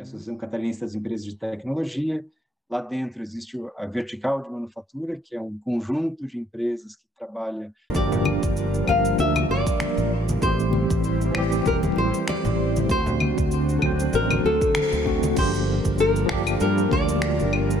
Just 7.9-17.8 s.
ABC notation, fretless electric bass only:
X:1
M:4/4
L:1/16
Q:"Swing 16ths" 1/4=97
K:Gdor
V:1 name="Fretless electric bass" clef=bass
G,,,3 G,,,3 G,,,2 D,,2 G,,, z2 A,,,3 | A,,,3 A,,,3 A,,,2 E,,,2 A,,, z2 A,,,3 | D,,3 D,,3 D,,2 A,,,2 D,, z2 D,,3 | G,,,3 G,,,3 G,,,2 G,,2 D,,3 G,,,3 |]